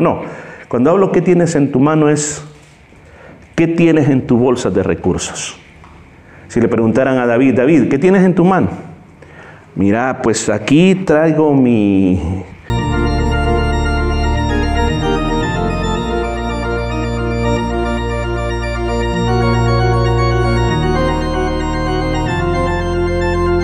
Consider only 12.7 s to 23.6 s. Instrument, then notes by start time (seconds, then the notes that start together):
pipe organ
12.80 D1 D2 A#5
12.93 A#3 F4
13.06 F5
13.19 A#3 A#5
13.32 F5
13.46 A#3 F4
13.59 F5
13.72 A#5
13.85 F5
13.98 F4
14.11 F5
14.24 A#5
14.37 D1 D2 A#5
14.50 A#3 G#4
14.63 F5
14.76 A#3 A#5
14.89 D#1 D#2 A#5
15.03 A#3 G4
15.16 D#5
15.29 A#3 A#5
15.42 F1 F2 A5
15.56 A3 F4
15.70 D#5
15.83 A3 A5
15.96 A#1 A#2 A#5
16.10 A#3 F4
16.23 D5
16.37 A#3 A#5
16.50 D4 D5
16.64 A#3 F4
16.78 D5
16.91 D#4 A#5
17.04 D5
17.18 F4
17.31 D5
17.44 D4 A#5
17.58 A#1 A#2 A#5
17.72 F4
17.85 A#3 D5
17.97 A#5
18.11 D5
18.24 F4
18.37 D5
18.50 A#5
18.63 D5
18.76 F4
18.89 A#3 D5
19.02 A#5
19.16 A#1 A#2 A#5
19.28 F#4
19.41 A#3 C#5
19.54 A#5
19.67 C#5
19.80 F#4
19.93 C#5
20.05 A#5
20.18 C#5
20.31 F#4
20.44 A#3 C#5
20.57 A#5
20.70 D#1 D#2 A#5
20.83 F#4
20.96 C4 C5
21.08 A#5
21.21 C5
21.34 F#4
21.47 C5
21.60 A#5
21.74 C5
21.87 F#4
22.01 C4 C5
22.14 A#5
22.27 F1 F2 A5
22.41 F4
22.54 C4 C5
22.67 A5
22.81 C5
22.94 F4
23.07 C5
23.21 A5
23.34 C5
23.47 F4
23.60 C4 C5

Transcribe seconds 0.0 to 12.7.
No, cuando hablo qué tienes en tu mano es, ¿qué tienes en tu bolsa de recursos? Si le preguntaran a David, David, ¿qué tienes en tu mano? Mira, pues aquí traigo mi,